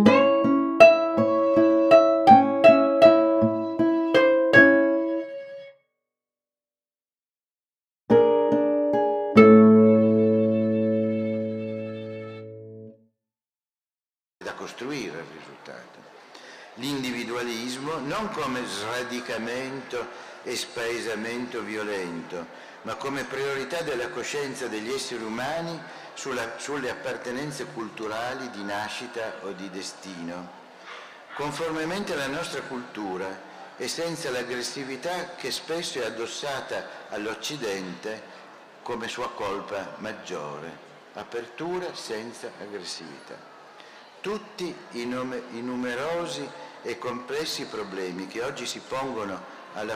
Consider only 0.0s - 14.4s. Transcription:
<<
  \new Staff \with { instrumentName = "Resonator guitar played with a steel bar" } { \time 12/8 \key a \major \tempo 4. = 50 cis''4 e''4. e''8 g''8 e''8 e''4. c''8 | cis''4. r1 r8 | a'1. | }
  \new Staff \with { instrumentName = "Steel-string acoustic guitar" } { \time 12/8 \key a \major << { <cis' e'>8 cis'8 e'8 cis''8 e'4 <cis' e' cis''>8 cis'8 e'4 e'4 | <cis' e'>4 r2. r8 <d' aes' bes'>8 d'8 aes'8 | <a cis' e' cis''>1. | } \\ { a,4 r8 a,4 r8 a,4 r8 a,4 r8 | a,4 r2. r8 bes,4 r8 | a,1. | } >> }
>>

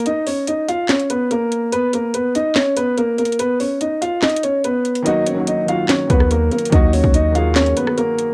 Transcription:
<<
  \new Staff \with { instrumentName = "Grand piano" } { \time 4/4 \key ees \minor \tempo 4 = 144 <ees' ees''>8 <des' des''>8 <ees' ees''>8 <f' f''>8 <des' des''>8 <ces' ces''>8 <bes bes'>4 | <ces' ces''>8 <bes bes'>8 <ces' ces''>8 <ees' ees''>8 <des' des''>8 <ces' ces''>8 <bes bes'>8 <bes bes'>8 | <ces' ces''>8 <des' des''>8 <ees' ees''>8 <f' f''>8 <ees' ees''>8 <des' des''>8 <ces' ces''>4 | <ees' ees''>8 <des' des''>8 <ees' ees''>8 <f' f''>8 <des' des''>8 <ces' ces''>8 <bes bes'>8 <bes bes'>8 |
<ees' ees''>8 <des' des''>8 <ees' ees''>8 <f' f''>8 <des' des''>8 <ces' ces''>8 <bes bes'>4 | }
  \new Staff \with { instrumentName = "Felt piano" } { \clef bass \time 4/4 \key ees \minor r1 | r1 | r1 | <ees ges bes ges'>8 r16 <ees ges bes ges'>8 r16 <ees ges bes ges'>8 r8 <ees ges bes ges'>4 r8 |
<ees ges bes ges'>4 r8 <ees ges bes aes'>4~ <ees ges bes aes'>16 r4 r16 | }
  \new Staff \with { instrumentName = "808-style bass" } { \clef bass \time 4/4 \key ees \minor r1 | r1 | r1 | r2 r8 ees,4 r8 |
ees,8. ees,4.~ ees,16 r4. | }
  \new DrumStaff \with { instrumentName = "Drums" } \drummode { \time 4/4 hh8 hho8 hh8 hh8 <hc hh sn>16 hh16 hh8 hh8 hh8 | hh8 hh8 hh8 hh8 <hc hh sn>8 hh8 \tuplet 3/2 { hh16 r16 r16 hh16 hh16 hh16 } | hh8 hho8 hh8 hh8 \tuplet 3/2 { <hc hh sn>16 hh16 hh16 hh16 r16 r16 } hh8 hh16 hh16 | hh8 hh8 hh8 hh8 <hc hh sn>8 <hh bd>16 ss16 \tuplet 3/2 { hh16 r16 r16 hh16 hh16 hh16 } |
<hh bd>8 hho16 bd16 hh8 hh8 <hc hh sn>16 hh16 hh16 ss16 hh8 hh8 | }
>>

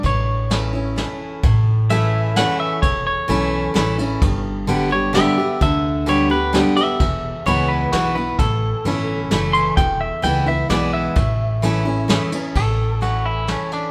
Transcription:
<<
  \new Staff \with { instrumentName = "Clean electric guitar" } { \time 3/4 \key a \mixolydian \tempo 4 = 130 cis''2~ cis''8 r8 | r4 e''4 fis''8 e''8 | cis''8 cis''2~ cis''8~ | cis''8 r4 cis''8 e''4 |
e''4 cis''8 b'8 r8 e''8~ | e''4 cis''8 b'8 fis'8 b'8 | a'2 r8 c'''8 | g''8 e''8 g''8 e''8 d''8 e''8~ |
e''2~ e''8 r8 | a'4 fis'8 e'8 cis'8 d'8 | }
  \new Staff \with { instrumentName = "Steel-string acoustic guitar" } { \time 3/4 \key a \mixolydian << { r4 <e a cis' e'>8 <cis' e'>8 <e a cis' e'>4 | r4 <e a cis' e'>4 <e a cis' e'>4 | r4 <e a cis' e'>4 <e a cis' e'>8 <cis' e'>8 | r4 <d g b g'>8 <b g'>8 <d g b g'>8 <b g'>8 |
r4 <d g b g'>8 <b g'>8 <d g b g'>8 <b g'>8 | r4 <e gis b e'>4 <e gis b e'>8 <b e'>8 | r4 <e a cis' e'>4 <e a cis' e'>4 | r4 <e gis b e'>8 <b e'>8 <e gis b e'>4 |
r4 <e a cis' e'>8 <cis' e'>8 <e a cis' e'>8 <cis' e'>8 | r4 <e a cis' e'>4 <e a cis' e'>4 | } \\ { a,2 r4 | a,2 r4 | e,2 r4 | g,2 r4 |
d2 r4 | e,2 r4 | a,2 r4 | e,2 r4 |
a,2 r4 | a,2 r4 | } >> }
  \new Staff \with { instrumentName = "Upright bass" } { \clef bass \time 3/4 \key a \mixolydian a,,2. | a,,2. | e,,4 b,,4 a,,4 | g,,2. |
d,2. | e,,4 cis,4 b,,4 | a,,4 g,,4 fis,,4 | e,,4 cis,4 b,,4 |
a,,2. | a,,2. | }
  \new DrumStaff \with { instrumentName = "Drums" } \drummode { \time 3/4 <bd cymr>4 <cymr sn>4 <cymr sn>4 | <bd cymr>4 cymr4 <cymr sn>4 | <bd cymr>4 cymr4 <cymr sn>8 cymr8 | <bd cymr>4 cymr4 <cymr sn>4 |
<bd cymr>4 cymr4 <cymr sn>8 cymr8 | <bd cymr>4 cymr4 <cymr sn>4 | <bd cymr>4 cymr4 <cymr sn>8 cymr8 | <bd cymr>4 cymr4 <cymr sn>4 |
<bd cymr>4 cymr4 <cymr sn>8 cymr8 | <cymc bd>4 cymr4 <cymr sn>8 cymr8 | }
>>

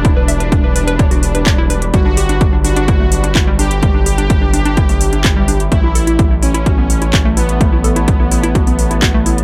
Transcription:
<<
  \new Staff \with { instrumentName = "Ambient pad" } { \time 4/4 \key g \lydian \tempo 4 = 127 << { <g b' b''>1~ | <g b' b''>1~ | <g b' b''>1 | <e' a' a''>1~ |
<e' a' a''>1 | } \\ { d''1~ | d''1 | e''1 | cis''1~ |
cis''1 | } >> }
  \new Staff \with { instrumentName = "Analog polysynth" } { \time 4/4 \key g \lydian d'1 | fis'4. fis'2 g'8~ | g'1 | e'4. cis'2 b8~ |
b1 | }
  \new Staff \with { instrumentName = "Synth arpeggio sound" } { \time 4/4 \key g \lydian e'16 b'16 e''16 b'16 r16 b'16 b'16 b'16 cis''16 fis'16 r16 b'16 cis''16 e'16 b'16 r16 | g16 d'16 g'16 d'16 r16 d'16 d'16 d'16 e'16 a16 r16 d'16 e'16 g16 d'16 r16 | g16 d'16 g'16 d'16 r16 d'16 d'16 d'16 e'16 a16 r16 d'16 e'16 g16 d'16 r16 | a16 e'16 a'16 e'16 r16 e'16 e'16 e'16 fis'16 b16 r16 e'16 fis'16 a16 e'16 r16 |
a16 e'16 a'16 e'16 r16 e'16 e'16 e'16 fis'16 b16 r16 e'16 fis'16 a16 e'16 r16 | }
  \new Staff \with { instrumentName = "Analog synth bass" } { \clef bass \time 4/4 \key g \lydian e,,1 | g,,1~ | g,,1 | a,,1~ |
a,,1 | }
  \new DrumStaff \with { instrumentName = "Drums" } \drummode { \time 4/4 <hh bd>8 hho16 hh16 <hh bd>8 hho16 hh16 <hh bd>16 hho16 hho16 hh16 <hc hh bd>8 hho16 hh16 | <hh bd>8 hho16 hh16 <hh bd>8 hho16 hh16 <hh bd>8 hho16 hh16 <hc hh bd>8 hho16 hh16 | <hh bd>8 hho16 hh16 <hh bd>8 hho16 hh16 <hh bd>16 hho16 hho16 hh16 <hc hh bd>8 hho16 hh16 | <hh bd>8 hho16 hh16 <hh bd>8 hho16 hh16 <hh bd>8 hho16 hh16 <hc hh bd>8 hho16 hh16 |
<hh bd>8 hho16 hh16 <hh bd>8 hho16 hh16 <hh bd>16 hho16 hho16 hh16 <hc hh bd>8 hho16 hh16 | }
>>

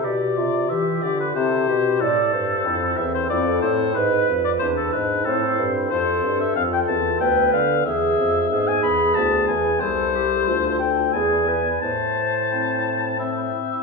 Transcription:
<<
  \new Staff \with { instrumentName = "Oboe" } { \time 3/4 \key a \minor \tempo 4 = 92 d''4 e''8 d''16 b'16 c''4 | a'4. e''16 c''16 d''8 c''8 | b'8. d''16 c''16 a'16 b'8 a'8. r16 | c''8. e''16 f''16 g''16 a''8 g''8 f''8 |
e''4~ e''16 gis''16 b''8 a''8 gis''8 | c''4. g''8 gis''4 | a''2 e''4 | }
  \new Staff \with { instrumentName = "Flute" } { \time 3/4 \key a \minor g'8 f'8 g'4 a'8 g'8 | d''8 c''4. a'4 | b'4. r8 c''4 | a'2 b'4 |
gis'4 gis'2 | a'8 g'8 f'8 a'8 gis'8 b'8 | c''2~ c''8 r8 | }
  \new Staff \with { instrumentName = "Pipe organ" } { \time 3/4 \key a \minor r4 <f' g'>4 <c' e' g'>4 | r4 <c' e' a'>4 <c' e' a'>4 | r4 <d' e'>4 <c' e' a'>4 | r4 <c' f' a'>4 <b a' b'>4 |
r4 <b gis' b'>4 <b e' b'>4 | <e' a'>4 <d' f' a'>4 <b e' d''>4 | r4 <c' e' c''>4 <c' e' c''>4 | }
  \new Staff \with { instrumentName = "Pipe organ" } { \clef bass \time 3/4 \key a \minor b,8 c8 e8 d8 c8 b,8 | a,8 g,8 f,8 e,8 f,8 a,8 | gis,8 f,8 e,8 gis,8 a,8 g,8 | f,8 g,8 f,8 e,8 d,8 d8 |
e,8 f,8 gis,8 e,8 d,8 e,8 | c,4 d,4 e,4 | a,2~ a,8 r8 | }
  \new Staff \with { instrumentName = "Bassoon" } { \clef bass \time 3/4 \key a \minor b,8 c8 e8 d8 c8 b,8 | a,8 g,8 f,8 e,8 f,8 a,8 | gis,8 f,8 e,8 gis,8 a,8 g,8 | f,8 g,8 f,8 e,8 d,8 d8 |
e,8 f,8 gis,8 e,8 d,8 e,8 | c,4 d,4 e,4 | a,2~ a,8 r8 | }
>>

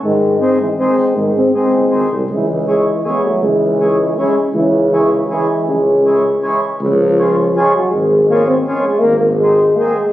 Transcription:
<<
  \new Staff \with { instrumentName = "Accordion" } { \clef bass \time 3/4 \key cis \minor \tempo 4 = 160 r4 <dis gis bis>8 r8 <dis gis bis>8 r8 | r4 <dis gis bis>8 r8 <dis gis bis>8 r8 | r4 <e gis cis'>8 r8 <e gis cis'>8 r8 | r4 <e gis cis'>8 r8 <e gis cis'>8 r8 |
r4 <e gis cis'>8 r8 <e gis cis'>8 r8 | r4 <e gis cis'>8 r8 <e gis cis'>8 r8 | \key des \major r4 <f aes des'>8 r8 <f aes des'>8 r8 | r4 <f aes des'>8 r8 <f aes des'>8 r8 |
r4 <ees aes c'>8 r8 <ees aes c'>8 r8 | }
  \new Staff \with { instrumentName = "Euphonium" } { \clef bass \time 3/4 \key cis \minor gis4 bis8 gis8 bis4 | gis8 bis8 bis4. r8 | gis8 gis8 gis4 b8 a8 | gis4 gis4 cis'8 r8 |
e4 e4 gis4 | cis'2 r4 | \key des \major f2 aes8 ges8 | aes4 bes8 c'8 des'16. bes32 aes8 |
bes8 bes8 aes4 bes8 aes8 | }
  \new Staff \with { instrumentName = "Euphonium" } { \clef bass \time 3/4 \key cis \minor dis4 gis8 e8 gis4 | dis8 gis8 gis4. r8 | e8 e8 e4 gis8 fis8 | e4 e4 gis8 r8 |
cis4 cis4 e4 | gis2 r4 | \key des \major r2. | r2. |
r2. | }
  \new Staff \with { instrumentName = "Tuba" } { \clef bass \time 3/4 \key cis \minor gis,2. | gis,4. fis,,8 gis,,8 bis,,8 | cis,2. | cis,2. |
cis,2. | cis,2. | \key des \major des,2. | aes,,2. |
aes,,2. | }
>>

